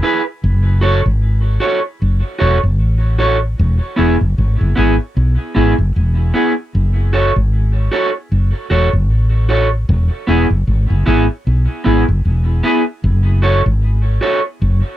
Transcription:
0.03 clean electric guitar E4 G#4 B4
0.44 fretless electric bass F#1
0.81 clean electric guitar F#4 A4 C#5
1.06 fretless electric bass G#1
1.60 clean electric guitar F#4 A4 C#5
2.02 fretless electric bass F#1
2.39 fretless electric bass E1, clean electric guitar F#4 A4 C#5
2.63 fretless electric bass F#1
2.81 fretless electric bass A1
3.19 clean electric guitar F#4 A4 C#5
3.59 fretless electric bass E1
3.96 fretless electric bass E1, clean electric guitar B3 E4 G#4
4.21 fretless electric bass F#1
4.38 fretless electric bass G#1
4.61 fretless electric bass F#1
4.76 fretless electric bass G#1, clean electric guitar B3 E4 G#4
5.17 fretless electric bass B1
5.55 fretless electric bass G#1, clean electric guitar B3 E4 G#4
5.78 fretless electric bass F#1
5.96 fretless electric bass E1
6.34 clean electric guitar B3 E4 G#4
6.75 fretless electric bass F#1
7.13 clean electric guitar F#4 A4 C#5
7.36 fretless electric bass G#1
7.92 clean electric guitar F#4 A4 C#5
8.32 fretless electric bass F#1
8.70 fretless electric bass E1, clean electric guitar F#4 A4 C#5
8.93 fretless electric bass F#1
9.10 fretless electric bass A1
9.49 clean electric guitar F#4 A4 C#5
9.89 fretless electric bass E1
10.27 fretless electric bass E1, clean electric guitar B3 E4 G#4
10.50 fretless electric bass F#1
10.67 fretless electric bass G#1
10.90 fretless electric bass F#1
11.06 fretless electric bass G#1, clean electric guitar B3 E4 G#4
11.47 fretless electric bass B1
11.84 fretless electric bass G#1, clean electric guitar B3 E4 G#4
12.08 fretless electric bass F#1
12.25 fretless electric bass E1
12.63 clean electric guitar B3 E4 G#4
13.04 fretless electric bass F#1
13.42 clean electric guitar F#4 A4 C#5
13.66 fretless electric bass G#1
14.21 clean electric guitar F#4 A4 C#5
14.62 fretless electric bass F#1

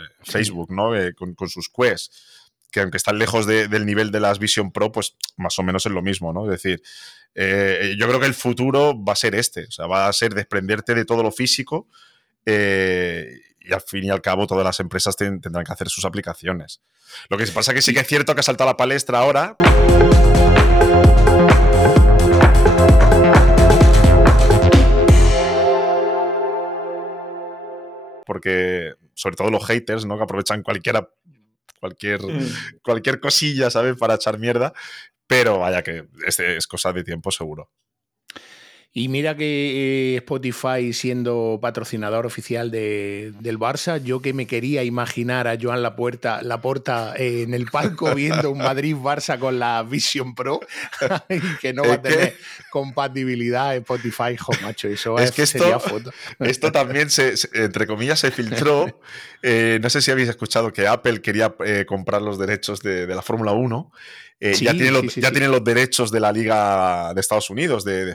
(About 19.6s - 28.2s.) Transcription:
Already playing: synth drone F3, ambient pad F4 G#4 C5 F5
19.65 acid bass C3, kick, snare, clap, closed hi-hat
19.78 acid bass E2, closed hi-hat
19.89 acid bass F2, kick, closed hi-hat, open hi-hat
20.01 acid bass F3, cross-stick, closed hi-hat
20.12 acid bass F3, kick, snare, closed hi-hat
20.24 acid bass G#2, closed hi-hat
20.35 acid bass F2, kick, snare, closed hi-hat, open hi-hat
20.47 acid bass F2, closed hi-hat
20.58 kick, snare, clap, closed hi-hat
20.70 acid bass E2, closed hi-hat
20.81 acid bass F2, cross-stick, closed hi-hat, open hi-hat
20.93 acid bass F2, closed hi-hat
21.04 acid bass F2, kick, closed hi-hat
21.16 acid bass G#2, snare, closed hi-hat
21.27 acid bass F2, cross-stick, closed hi-hat, open hi-hat
21.39 acid bass F3, closed hi-hat
21.50 acid bass C3, kick, snare, clap, closed hi-hat
21.62 acid bass E2, closed hi-hat
21.67 ambient pad E5
21.73 acid bass F2, open hi-hat
21.85 acid bass F3, cross-stick, closed hi-hat
21.96 acid bass F3, kick, closed hi-hat
22.08 acid bass G#2, closed hi-hat
22.19 acid bass F2, closed hi-hat, open hi-hat
22.31 acid bass F2, snare, closed hi-hat
22.42 kick, clap, closed hi-hat
22.54 acid bass E2, closed hi-hat
22.65 acid bass F2, cross-stick, snare, open hi-hat
22.78 acid bass F2, closed hi-hat
22.88 kick, closed hi-hat
22.99 acid bass G#2, snare, clap
23.12 acid bass F2, cross-stick, closed hi-hat, open hi-hat
23.24 acid bass F3, closed hi-hat
23.35 acid bass C3, kick, snare, clap, closed hi-hat
23.47 acid bass E2, closed hi-hat
23.57 acid bass F2, kick, snare, closed hi-hat
23.70 acid bass F3, cross-stick, snare, closed hi-hat
23.81 acid bass F3, kick, snare, closed hi-hat
23.93 acid bass G#2, snare, closed hi-hat
24.04 acid bass F2, kick, closed hi-hat, open hi-hat
24.16 acid bass F1
24.27 acid bass A#2, kick, snare, clap, closed hi-hat
24.39 acid bass F2, snare, closed hi-hat
24.50 acid bass G#2, cross-stick, closed hi-hat
24.62 acid bass F2
24.73 acid bass F2, ambient pad G4, kick, snare
24.80 ambient pad C5
24.88 ambient pad F5
24.94 ambient pad A5
25.08 acid bass F2, kick, crash

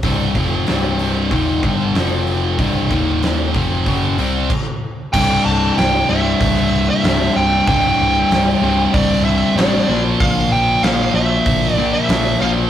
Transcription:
0.03 picked electric bass C1, overdriven electric guitar C2 G2 C3, kick, open hi-hat
0.35 picked electric bass F1, overdriven electric guitar F2 C3 F3, kick, open hi-hat
0.67 picked electric bass C1, overdriven electric guitar C2 G2 C3, snare, open hi-hat
0.99 open hi-hat
1.31 picked electric bass D#1, overdriven electric guitar D#2 A#2 D#3, kick, open hi-hat
1.63 picked electric bass G1, overdriven electric guitar G2 D3 G3, kick, open hi-hat
1.95 picked electric bass F1, overdriven electric guitar F2 C3 F3, snare, open hi-hat
2.27 open hi-hat
2.59 picked electric bass C1, overdriven electric guitar C2 G2 C3, kick, open hi-hat
2.91 picked electric bass D#1, overdriven electric guitar D#2 A#2 D#3, kick, open hi-hat
3.23 snare, open hi-hat
3.54 picked electric bass F1, overdriven electric guitar F2 C3 F3, kick, open hi-hat
3.86 picked electric bass F#1, overdriven electric guitar F#2 C#3 F#3, kick, open hi-hat
4.18 picked electric bass C2, overdriven electric guitar C3 G3 C4, open hi-hat
4.50 kick, crash
5.13 picked electric bass C1, overdriven electric guitar C2 G2 C3, lead electric guitar G5, kick, crash
5.45 picked electric bass C1, lead electric guitar A5
5.77 picked electric bass C1, lead electric guitar G5, snare, open hi-hat
6.09 picked electric bass C1, overdriven electric guitar C2 G2 C3, lead electric guitar E5
6.40 picked electric bass C1, kick, open hi-hat
6.90 lead electric guitar E5
7.04 picked electric bass C1, overdriven electric guitar C2 G2 C3, snare, open hi-hat
7.36 picked electric bass C1, lead electric guitar G5
7.67 picked electric bass C1, overdriven electric guitar C2 G2 C3, lead electric guitar G5, kick, open hi-hat
7.99 picked electric bass C1
8.30 picked electric bass C1, snare, open hi-hat
8.61 picked electric bass C1, overdriven electric guitar C2 G2 C3
8.94 picked electric bass C1, lead electric guitar D5, kick, open hi-hat
9.25 lead electric guitar E5
9.56 picked electric bass A1, overdriven electric guitar C2 G2 C3, lead electric guitar D5, snare, open hi-hat
9.88 picked electric bass A#1, overdriven electric guitar A#2 F3 A#3
10.20 picked electric bass A#1, lead electric guitar F5, kick, open hi-hat
10.51 picked electric bass A#1, lead electric guitar G5
10.83 picked electric bass A#1, overdriven electric guitar A#2 F3 A#3, lead electric guitar F5, snare, open hi-hat
11.14 picked electric bass A#1, lead electric guitar E5
11.46 picked electric bass A#1, kick, open hi-hat
11.74 overdriven electric guitar A#3, lead electric guitar D5
11.79 overdriven electric guitar A#2 F3
11.93 lead electric guitar E5
12.09 picked electric bass A#1, snare, open hi-hat
12.40 picked electric bass A#1, overdriven electric guitar A#2 F3 A#3, lead electric guitar F5

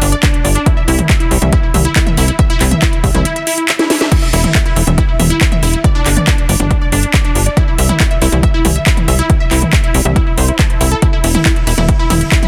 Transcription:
0.01 analog synth bass G1, synth pluck D4, open hi-hat
0.12 synth pluck D5, closed hi-hat
0.23 synth pluck D4, kick, clap, closed hi-hat
0.34 synth pluck D4, closed hi-hat
0.44 analog synth bass G1, synth pluck D5, open hi-hat
0.55 synth pluck D4, closed hi-hat
0.66 synth pluck E4, kick, closed hi-hat
0.77 synth pluck E5
0.88 analog synth bass C2, synth pluck E4, open hi-hat
0.98 synth pluck E4, closed hi-hat, mid tom
1.09 synth pluck E5, kick, clap, closed hi-hat
1.20 synth pluck E4, closed hi-hat
1.31 analog synth bass C2, synth pluck E4, open hi-hat
1.42 analog synth bass C2, synth pluck E5, closed hi-hat, mid tom
1.53 synth pluck E4, kick, closed hi-hat
1.63 synth pluck E4
1.74 analog synth bass C2, synth pluck E5, open hi-hat, mid tom
1.85 synth pluck E4, closed hi-hat
1.96 synth pluck E4, kick, clap, closed hi-hat
2.06 synth pluck E5, closed hi-hat, mid tom
2.17 analog synth bass C2, synth pluck E4, open hi-hat
2.28 synth pluck E4, closed hi-hat
2.39 synth pluck E5, kick, closed hi-hat
2.50 synth pluck E4, closed hi-hat
2.61 analog synth bass C2, synth pluck E4, clap, open hi-hat
2.71 synth pluck E5, closed hi-hat, mid tom
2.82 synth pluck E4, kick, clap, closed hi-hat
2.93 synth pluck E4, closed hi-hat
3.04 analog synth bass C2, synth pluck E5, kick, open hi-hat
3.14 analog synth bass C2, synth pluck E4, closed hi-hat, mid tom
3.25 synth pluck E4, closed hi-hat
3.36 synth pluck E5, closed hi-hat
3.47 synth pluck E4, open hi-hat
3.58 synth pluck E4, closed hi-hat
3.68 synth pluck E5, clap, closed hi-hat
3.79 synth pluck E4, snare, closed hi-hat
3.90 synth pluck E4, snare, open hi-hat
4.01 synth pluck E5, snare, closed hi-hat
4.12 synth pluck E4, kick, closed hi-hat, crash
4.22 synth pluck E5
4.33 analog synth bass E1, synth pluck E4, open hi-hat
4.44 synth pluck E4, closed hi-hat, mid tom
4.55 synth pluck E5, kick, clap, closed hi-hat
4.66 synth pluck E4, closed hi-hat
4.76 analog synth bass E1, synth pluck E4, open hi-hat
4.87 analog synth bass E1, synth pluck E5, closed hi-hat, mid tom
4.98 synth pluck E4, kick, closed hi-hat
5.09 synth pluck E4
5.20 analog synth bass E1, synth pluck E5, open hi-hat, mid tom
5.30 synth pluck E4, closed hi-hat
5.41 synth pluck E4, kick, clap, closed hi-hat
5.52 synth pluck E5, closed hi-hat, mid tom
5.63 analog synth bass E1, synth pluck E4, open hi-hat
5.73 synth pluck E4, closed hi-hat
5.84 synth pluck D5, kick, closed hi-hat
5.95 synth pluck D4
6.06 analog synth bass G1, synth pluck D4, clap, open hi-hat
6.17 synth pluck D5, closed hi-hat, mid tom
6.27 synth pluck D4, kick, clap, closed hi-hat
6.38 synth pluck D4, closed hi-hat
6.49 analog synth bass G1, synth pluck D5, open hi-hat
6.60 analog synth bass G1, synth pluck D4, closed hi-hat, mid tom
6.71 synth pluck D4, kick, closed hi-hat
6.82 synth pluck D5
6.92 analog synth bass G1, synth pluck D4, open hi-hat
7.03 synth pluck D4, closed hi-hat
7.14 synth pluck D5, kick, clap, closed hi-hat
7.25 synth pluck D4, closed hi-hat
7.35 analog synth bass G1, synth pluck D4, open hi-hat
7.46 synth pluck D5, closed hi-hat
7.57 synth pluck E4, kick, closed hi-hat
7.68 synth pluck E4
7.78 analog synth bass C2, synth pluck E5, open hi-hat
7.89 synth pluck E4, closed hi-hat, mid tom
8.00 kick, clap, closed hi-hat
8.11 synth pluck E5, closed hi-hat
8.22 analog synth bass C2, synth pluck E4, open hi-hat
8.32 analog synth bass C2, synth pluck E4, closed hi-hat, mid tom
8.43 synth pluck E5, kick, closed hi-hat
8.54 synth pluck E4
8.65 analog synth bass C2, synth pluck E4, open hi-hat, mid tom
8.76 synth pluck E5, closed hi-hat
8.86 synth pluck E4, kick, clap, closed hi-hat
8.97 synth pluck E4, closed hi-hat, mid tom
9.08 analog synth bass C2, synth pluck E5, open hi-hat
9.19 synth pluck E4, closed hi-hat
9.30 synth pluck E4, kick, closed hi-hat
9.40 synth pluck E5
9.51 analog synth bass C2, synth pluck E4, clap, open hi-hat
9.62 synth pluck E4, closed hi-hat, mid tom
9.73 synth pluck E5, kick, clap, closed hi-hat
9.84 synth pluck E4, closed hi-hat
9.94 analog synth bass C2, synth pluck E4, open hi-hat
10.05 analog synth bass C2, synth pluck E5, closed hi-hat, mid tom
10.16 synth pluck E4, kick, closed hi-hat
10.27 synth pluck E4
10.38 analog synth bass C2, synth pluck C5, open hi-hat
10.48 synth pluck E4, closed hi-hat
10.59 synth pluck A5, kick, clap, closed hi-hat
10.70 synth pluck E4, closed hi-hat
10.81 analog synth bass C2, synth pluck E4, open hi-hat
10.91 synth pluck A4, closed hi-hat
11.02 synth pluck E4, kick, closed hi-hat
11.13 synth pluck E4
11.24 analog synth bass E1, synth pluck E4, open hi-hat, ride
11.35 synth pluck E4, closed hi-hat, mid tom
11.45 synth pluck E4, kick, clap, closed hi-hat
11.56 synth pluck E4, closed hi-hat
11.67 analog synth bass E1, synth pluck E4, open hi-hat, ride
11.78 analog synth bass E1, synth pluck E4, closed hi-hat, mid tom
11.89 synth pluck E4, kick, closed hi-hat
11.99 synth pluck E4
12.10 analog synth bass E1, synth pluck E4, open hi-hat, mid tom, ride
12.21 synth pluck E4, closed hi-hat
12.32 synth pluck E4, kick, clap, closed hi-hat
12.43 synth pluck E4, closed hi-hat, mid tom

